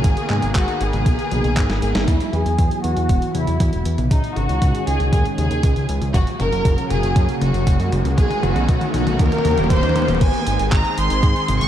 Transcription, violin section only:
0, 0, Header, 1, 2, 480
1, 0, Start_track
1, 0, Tempo, 508475
1, 42, Time_signature, 4, 2, 24, 8
1, 11019, End_track
2, 0, Start_track
2, 0, Title_t, "Violin section"
2, 0, Program_c, 0, 48
2, 0, Note_on_c, 0, 68, 97
2, 521, Note_off_c, 0, 68, 0
2, 521, Note_on_c, 0, 66, 91
2, 744, Note_off_c, 0, 66, 0
2, 763, Note_on_c, 0, 68, 94
2, 1710, Note_off_c, 0, 68, 0
2, 1721, Note_on_c, 0, 68, 79
2, 1944, Note_off_c, 0, 68, 0
2, 1956, Note_on_c, 0, 64, 98
2, 2181, Note_off_c, 0, 64, 0
2, 2198, Note_on_c, 0, 68, 109
2, 2675, Note_on_c, 0, 66, 97
2, 2680, Note_off_c, 0, 68, 0
2, 3124, Note_off_c, 0, 66, 0
2, 3155, Note_on_c, 0, 64, 85
2, 3604, Note_off_c, 0, 64, 0
2, 3878, Note_on_c, 0, 63, 93
2, 4103, Note_off_c, 0, 63, 0
2, 4117, Note_on_c, 0, 66, 104
2, 4597, Note_on_c, 0, 68, 100
2, 4599, Note_off_c, 0, 66, 0
2, 4822, Note_off_c, 0, 68, 0
2, 4839, Note_on_c, 0, 68, 103
2, 4948, Note_off_c, 0, 68, 0
2, 5078, Note_on_c, 0, 68, 94
2, 5526, Note_off_c, 0, 68, 0
2, 5797, Note_on_c, 0, 66, 96
2, 5906, Note_off_c, 0, 66, 0
2, 6039, Note_on_c, 0, 70, 117
2, 6486, Note_off_c, 0, 70, 0
2, 6513, Note_on_c, 0, 68, 102
2, 6963, Note_off_c, 0, 68, 0
2, 6994, Note_on_c, 0, 66, 86
2, 7444, Note_off_c, 0, 66, 0
2, 7720, Note_on_c, 0, 68, 97
2, 7944, Note_off_c, 0, 68, 0
2, 7961, Note_on_c, 0, 66, 94
2, 8426, Note_off_c, 0, 66, 0
2, 8438, Note_on_c, 0, 66, 92
2, 8663, Note_off_c, 0, 66, 0
2, 8679, Note_on_c, 0, 70, 108
2, 9160, Note_off_c, 0, 70, 0
2, 9160, Note_on_c, 0, 72, 103
2, 9495, Note_off_c, 0, 72, 0
2, 9642, Note_on_c, 0, 80, 97
2, 10088, Note_off_c, 0, 80, 0
2, 10121, Note_on_c, 0, 82, 100
2, 10361, Note_off_c, 0, 82, 0
2, 10362, Note_on_c, 0, 84, 109
2, 10924, Note_off_c, 0, 84, 0
2, 10961, Note_on_c, 0, 85, 108
2, 11019, Note_off_c, 0, 85, 0
2, 11019, End_track
0, 0, End_of_file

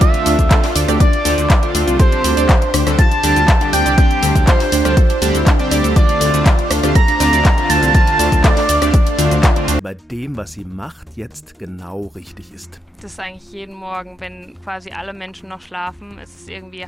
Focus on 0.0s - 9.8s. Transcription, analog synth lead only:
0, 0, Header, 1, 2, 480
1, 0, Start_track
1, 0, Tempo, 495868
1, 12, Time_signature, 4, 2, 24, 8
1, 9480, End_track
2, 0, Start_track
2, 0, Title_t, "Analog synth lead"
2, 0, Program_c, 0, 81
2, 11, Note_on_c, 0, 76, 94
2, 692, Note_off_c, 0, 76, 0
2, 971, Note_on_c, 0, 74, 127
2, 1652, Note_off_c, 0, 74, 0
2, 1931, Note_on_c, 0, 72, 126
2, 2613, Note_off_c, 0, 72, 0
2, 2892, Note_on_c, 0, 81, 121
2, 3573, Note_off_c, 0, 81, 0
2, 3612, Note_on_c, 0, 79, 102
2, 3835, Note_off_c, 0, 79, 0
2, 3852, Note_on_c, 0, 79, 110
2, 4298, Note_off_c, 0, 79, 0
2, 4332, Note_on_c, 0, 72, 96
2, 5493, Note_off_c, 0, 72, 0
2, 5771, Note_on_c, 0, 74, 118
2, 6453, Note_off_c, 0, 74, 0
2, 6732, Note_on_c, 0, 82, 124
2, 7452, Note_on_c, 0, 81, 106
2, 7466, Note_off_c, 0, 82, 0
2, 7685, Note_off_c, 0, 81, 0
2, 7691, Note_on_c, 0, 81, 117
2, 8171, Note_on_c, 0, 74, 100
2, 8186, Note_off_c, 0, 81, 0
2, 9371, Note_off_c, 0, 74, 0
2, 9480, End_track
0, 0, End_of_file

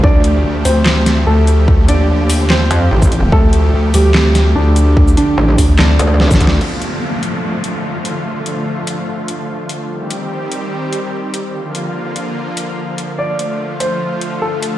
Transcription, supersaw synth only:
0, 0, Header, 1, 2, 480
1, 0, Start_track
1, 0, Tempo, 410959
1, 42, Time_signature, 4, 2, 24, 8
1, 17261, End_track
2, 0, Start_track
2, 0, Title_t, "Supersaw synth"
2, 0, Program_c, 0, 81
2, 0, Note_on_c, 0, 50, 82
2, 0, Note_on_c, 0, 53, 75
2, 0, Note_on_c, 0, 57, 75
2, 41, Note_on_c, 0, 67, 91
2, 7675, Note_off_c, 0, 57, 0
2, 7676, Note_off_c, 0, 50, 0
2, 7676, Note_off_c, 0, 53, 0
2, 7700, Note_off_c, 0, 67, 0
2, 7721, Note_on_c, 0, 50, 76
2, 7721, Note_on_c, 0, 53, 68
2, 7721, Note_on_c, 0, 57, 69
2, 7721, Note_on_c, 0, 65, 82
2, 11523, Note_off_c, 0, 50, 0
2, 11523, Note_off_c, 0, 53, 0
2, 11523, Note_off_c, 0, 57, 0
2, 11523, Note_off_c, 0, 65, 0
2, 11562, Note_on_c, 0, 51, 77
2, 11562, Note_on_c, 0, 55, 69
2, 11562, Note_on_c, 0, 60, 72
2, 11562, Note_on_c, 0, 67, 86
2, 13463, Note_off_c, 0, 51, 0
2, 13463, Note_off_c, 0, 55, 0
2, 13463, Note_off_c, 0, 60, 0
2, 13463, Note_off_c, 0, 67, 0
2, 13482, Note_on_c, 0, 50, 77
2, 13482, Note_on_c, 0, 53, 69
2, 13482, Note_on_c, 0, 58, 70
2, 13482, Note_on_c, 0, 65, 86
2, 15383, Note_off_c, 0, 50, 0
2, 15383, Note_off_c, 0, 58, 0
2, 15383, Note_off_c, 0, 65, 0
2, 15402, Note_on_c, 0, 50, 77
2, 15402, Note_on_c, 0, 57, 72
2, 15402, Note_on_c, 0, 65, 86
2, 17261, Note_off_c, 0, 50, 0
2, 17261, Note_off_c, 0, 53, 0
2, 17261, Note_off_c, 0, 57, 0
2, 17261, Note_off_c, 0, 65, 0
2, 17261, End_track
0, 0, End_of_file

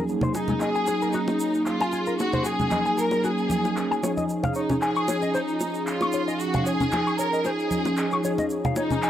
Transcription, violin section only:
0, 0, Header, 1, 2, 480
1, 0, Start_track
1, 0, Tempo, 526316
1, 77, Time_signature, 4, 2, 24, 8
1, 8297, End_track
2, 0, Start_track
2, 0, Title_t, "Violin section"
2, 0, Program_c, 0, 48
2, 315, Note_on_c, 0, 63, 75
2, 539, Note_off_c, 0, 63, 0
2, 552, Note_on_c, 0, 68, 87
2, 1032, Note_on_c, 0, 63, 80
2, 1034, Note_off_c, 0, 68, 0
2, 1514, Note_off_c, 0, 63, 0
2, 1515, Note_on_c, 0, 65, 88
2, 1962, Note_off_c, 0, 65, 0
2, 1998, Note_on_c, 0, 66, 89
2, 2237, Note_off_c, 0, 66, 0
2, 2244, Note_on_c, 0, 68, 96
2, 2720, Note_off_c, 0, 68, 0
2, 2723, Note_on_c, 0, 70, 97
2, 2960, Note_off_c, 0, 70, 0
2, 2966, Note_on_c, 0, 68, 91
2, 3681, Note_off_c, 0, 68, 0
2, 4155, Note_on_c, 0, 63, 72
2, 4379, Note_off_c, 0, 63, 0
2, 4392, Note_on_c, 0, 68, 87
2, 4841, Note_off_c, 0, 68, 0
2, 4868, Note_on_c, 0, 63, 82
2, 5352, Note_off_c, 0, 63, 0
2, 5360, Note_on_c, 0, 65, 86
2, 5805, Note_off_c, 0, 65, 0
2, 5833, Note_on_c, 0, 66, 89
2, 6075, Note_off_c, 0, 66, 0
2, 6076, Note_on_c, 0, 68, 98
2, 6556, Note_off_c, 0, 68, 0
2, 6560, Note_on_c, 0, 70, 98
2, 6798, Note_off_c, 0, 70, 0
2, 6804, Note_on_c, 0, 68, 91
2, 7521, Note_off_c, 0, 68, 0
2, 7996, Note_on_c, 0, 63, 90
2, 8297, Note_off_c, 0, 63, 0
2, 8297, End_track
0, 0, End_of_file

